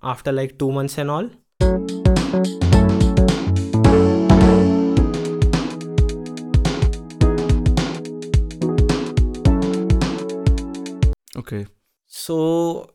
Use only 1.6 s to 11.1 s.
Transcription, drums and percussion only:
1.60 kick, closed hi-hat, tambourine
1.88 closed hi-hat, tambourine
2.06 kick, closed hi-hat
2.16 snare, closed hi-hat, tambourine
2.45 closed hi-hat, tambourine
2.61 snare, closed hi-hat
2.73 kick, closed hi-hat, tambourine
2.89 snare
3.01 kick, closed hi-hat, tambourine
3.17 kick, closed hi-hat
3.28 snare, closed hi-hat, tambourine
3.56 open hi-hat
3.73 closed hi-hat
3.84 kick, snare, crash
4.30 kick, snare
4.41 kick, snare, crash
4.97 kick, closed hi-hat
5.14 snare, closed hi-hat
5.25 closed hi-hat
5.42 kick, closed hi-hat
5.53 snare, closed hi-hat
5.70 closed hi-hat
5.81 closed hi-hat
5.98 kick, closed hi-hat
6.09 closed hi-hat
6.26 closed hi-hat
6.37 closed hi-hat
6.54 kick, closed hi-hat
6.65 snare, closed hi-hat
6.82 kick, closed hi-hat
6.93 closed hi-hat
7.10 closed hi-hat
7.21 kick, closed hi-hat
7.38 snare, closed hi-hat
7.49 kick, closed hi-hat
7.66 kick, closed hi-hat
7.77 snare, closed hi-hat
7.95 closed hi-hat
8.05 closed hi-hat
8.22 closed hi-hat
8.34 kick, closed hi-hat
8.51 closed hi-hat
8.62 closed hi-hat
8.78 kick, closed hi-hat
8.89 snare, closed hi-hat
9.06 closed hi-hat
9.17 kick, closed hi-hat
9.35 closed hi-hat
9.45 kick, closed hi-hat
9.62 snare, closed hi-hat
9.74 closed hi-hat
9.90 kick, closed hi-hat
10.01 snare, closed hi-hat
10.18 closed hi-hat
10.29 closed hi-hat
10.47 kick, closed hi-hat
10.58 closed hi-hat
10.75 closed hi-hat
10.86 closed hi-hat
11.03 kick, closed hi-hat

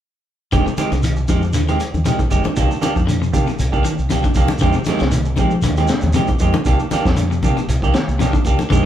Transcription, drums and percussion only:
0.52 kick, closed hi-hat, shekere
0.67 shekere
0.77 closed hi-hat, high conga, shekere
0.92 closed hi-hat, shekere
1.03 closed hi-hat, shekere
1.16 shekere
1.28 kick, closed hi-hat, high conga, shekere
1.42 shekere
1.53 closed hi-hat, shekere
1.68 closed hi-hat, shekere
1.80 closed hi-hat, shekere
1.94 high conga, shekere
2.05 closed hi-hat, high conga, shekere
2.19 kick, closed hi-hat, shekere
2.30 kick, closed hi-hat, high conga, shekere
2.44 high conga, shekere
2.56 kick, closed hi-hat, shekere
2.71 shekere
2.82 closed hi-hat, high conga, shekere
2.96 kick, shekere
3.08 closed hi-hat, shekere
3.23 shekere
3.34 kick, closed hi-hat, high conga, shekere
3.47 closed hi-hat, shekere
3.59 closed hi-hat, shekere
3.73 kick, shekere
3.85 closed hi-hat, shekere
3.99 shekere
4.10 closed hi-hat, high conga, shekere
4.24 kick, closed hi-hat, shekere
4.34 kick, closed hi-hat, high conga, shekere
4.48 closed hi-hat, high conga, shekere
4.58 kick, closed hi-hat, shekere
4.73 shekere
4.85 snare, closed hi-hat, high conga, shekere
4.99 snare, closed hi-hat, shekere
5.12 closed hi-hat, shekere
5.25 shekere
5.36 kick, closed hi-hat, high conga, shekere
5.51 shekere
5.62 closed hi-hat, shekere
5.77 closed hi-hat, shekere
5.88 snare, closed hi-hat, shekere
6.01 high conga, shekere
6.13 closed hi-hat, high conga, shekere
6.27 kick, closed hi-hat, shekere
6.39 kick, closed hi-hat, shekere
6.54 high conga, shekere
6.65 kick, closed hi-hat, shekere
6.79 shekere
6.91 closed hi-hat, high conga, shekere
7.06 kick, snare, shekere
7.17 closed hi-hat, shekere
7.32 shekere
7.43 kick, closed hi-hat, high conga, shekere
7.57 closed hi-hat, shekere
7.69 closed hi-hat, shekere
7.82 kick, shekere
7.94 snare, closed hi-hat, shekere
8.09 shekere
8.20 snare, closed hi-hat, high conga, shekere
8.33 kick, closed hi-hat, shekere
8.44 kick, closed hi-hat, shekere
8.59 closed hi-hat, high conga, shekere
8.70 kick, snare, closed hi-hat, shekere

